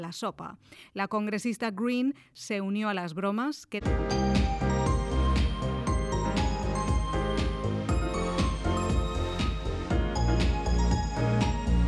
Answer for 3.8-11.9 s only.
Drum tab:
HH |xxxxxxxx|xxxxxxxx|xxxxxxxx|xxxxxxxx|
CP |-xx---x-|--x---x-|--x---x-|--x---x-|
SD |--o---o-|--o---o-|--o---o-|--o---o-|
BD |o-o-o-o-|o-o-o-o-|o-o-o-o-|o-o-o-o-|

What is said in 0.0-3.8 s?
la sopa. La congresista Green se unió a las bromas que